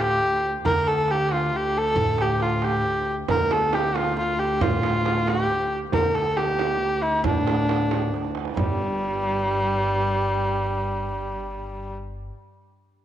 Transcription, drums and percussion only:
0.21 tombak ka soft
0.65 tombak dum medium
0.87 tombak tek medium
1.08 tombak tek medium
1.29 tombak tek medium
1.52 tombak ka soft
1.96 tombak dum medium
2.18 tombak tek medium
2.40 tombak tek medium
2.62 tombak tek medium
2.85 tombak ka soft
3.28 frame drum medium
3.28 tombak dum medium
3.51 frame drum medium
3.73 tombak tek medium
3.73 frame drum medium
3.96 tombak tek medium
3.96 frame drum medium
4.18 tombak ka soft
4.61 tombak dum medium
4.61 frame drum medium
4.83 tombak tek medium
4.83 frame drum medium
5.05 tombak tek medium
5.05 frame drum medium
5.27 tombak tek medium
5.27 frame drum medium
5.49 tombak ka soft
5.92 tombak dum medium
5.92 frame drum medium
6.15 tombak tek medium
6.37 tombak tek medium
6.37 frame drum medium
6.58 tombak tek medium
6.58 frame drum medium
6.81 tombak ka soft
7.25 tombak dum medium
7.25 frame drum medium
7.47 tombak tek medium
7.47 frame drum medium
7.69 tombak tek medium
7.69 frame drum medium
7.91 tombak tek medium
7.91 frame drum medium
8.14 tombak tek medium
8.24 tombak ka medium
8.35 tombak tek medium
8.45 tombak ka medium
8.57 tombak dum medium
8.57 frame drum medium

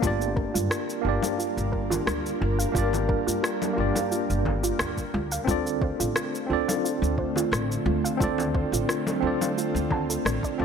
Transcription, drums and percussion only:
0.03 kick loud
0.03 shaker medium
0.22 shaker soft
0.37 kick medium
0.56 shaker medium
0.71 cross-stick loud
0.71 shaker medium
0.90 shaker soft
1.23 high conga medium
1.23 shaker medium
1.40 shaker soft
1.58 shaker soft
1.73 kick medium
1.91 low conga medium
1.91 shaker medium
2.07 cross-stick loud
2.07 shaker medium
2.26 shaker soft
2.60 shaker medium
2.75 kick loud
2.75 shaker medium
2.93 low conga medium
2.93 shaker soft
3.09 kick loud
3.28 shaker medium
3.44 cross-stick loud
3.44 shaker medium
3.62 high conga medium
3.62 shaker soft
3.96 high conga medium
3.96 shaker medium
4.12 shaker medium
4.30 shaker soft
4.45 kick medium
4.45 low conga medium
4.64 shaker medium
4.79 cross-stick loud
4.79 shaker medium
4.97 kick medium
4.97 shaker soft
5.32 shaker medium
5.48 kick loud
5.48 shaker medium
5.67 shaker soft
5.82 kick loud
6.01 shaker medium
6.16 cross-stick loud
6.16 shaker medium
6.35 shaker soft
6.69 high conga medium
6.69 shaker medium
6.86 shaker medium
7.04 shaker soft
7.18 kick medium
7.36 low conga medium
7.36 shaker medium
7.53 cross-stick loud
7.53 shaker medium
7.72 shaker soft
8.06 shaker medium
8.20 kick loud
8.20 shaker medium
8.38 low conga medium
8.38 shaker soft
8.55 kick loud
8.74 shaker medium
8.89 cross-stick medium
8.89 shaker medium
9.07 high conga medium
9.07 shaker soft
9.41 high conga medium
9.41 shaker medium
9.58 shaker medium
9.76 shaker soft
9.90 kick medium
9.90 low conga medium
10.10 shaker medium
10.26 cross-stick medium
10.26 shaker medium
10.43 kick medium
10.43 shaker soft

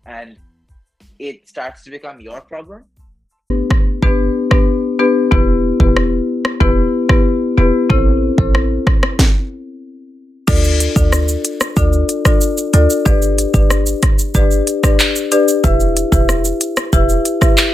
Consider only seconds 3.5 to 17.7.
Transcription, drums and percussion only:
3.71 kick medium
3.71 cross-stick medium
4.02 kick medium
4.51 kick medium
4.51 cross-stick medium
5.32 kick loud
5.80 kick loud
5.97 cross-stick medium
6.45 cross-stick medium
6.61 kick medium
7.09 kick medium
7.09 cross-stick medium
7.90 kick loud
8.38 kick medium
8.55 cross-stick medium
8.87 kick medium
8.87 cross-stick medium
9.03 cross-stick loud
9.19 kick loud
9.19 snare medium
10.48 kick loud
10.48 crash loud
10.48 shaker medium
10.64 shaker medium
10.80 closed hi-hat medium
10.80 shaker soft
10.96 kick loud
10.96 shaker medium
11.12 cross-stick medium
11.12 shaker medium
11.28 shaker medium
11.45 closed hi-hat medium
11.45 shaker medium
11.61 cross-stick medium
11.61 shaker medium
11.77 kick loud
11.77 shaker medium
11.93 shaker soft
12.09 closed hi-hat medium
12.09 shaker soft
12.25 kick medium
12.25 cross-stick medium
12.25 shaker medium
12.41 shaker medium
12.57 shaker medium
12.74 closed hi-hat medium
12.74 shaker medium
12.90 shaker medium
13.06 kick loud
13.06 shaker medium
13.22 shaker medium
13.38 closed hi-hat medium
13.38 shaker medium
13.54 kick loud
13.54 shaker medium
13.70 cross-stick medium
13.70 shaker medium
13.86 shaker medium
14.03 kick loud
14.03 cross-stick medium
14.03 closed hi-hat medium
14.03 shaker medium
14.19 shaker medium
14.35 kick medium
14.35 shaker medium
14.51 shaker soft
14.67 closed hi-hat medium
14.67 shaker soft
14.84 kick medium
14.84 cross-stick medium
14.84 shaker medium
14.99 clap loud
14.99 shaker medium
15.16 shaker medium
15.32 closed hi-hat medium
15.32 shaker soft
15.48 shaker medium
15.64 kick loud
15.64 shaker medium
15.80 shaker medium
15.97 closed hi-hat medium
15.97 shaker medium
16.12 kick medium
16.12 shaker medium
16.29 cross-stick medium
16.29 shaker medium
16.45 shaker medium
16.61 closed hi-hat medium
16.61 shaker medium
16.77 cross-stick loud
16.77 shaker medium
16.93 kick loud
16.93 shaker medium
17.09 shaker soft
17.25 closed hi-hat medium
17.25 shaker soft
17.42 kick medium
17.42 cross-stick medium
17.42 shaker medium
17.57 clap medium
17.57 shaker medium

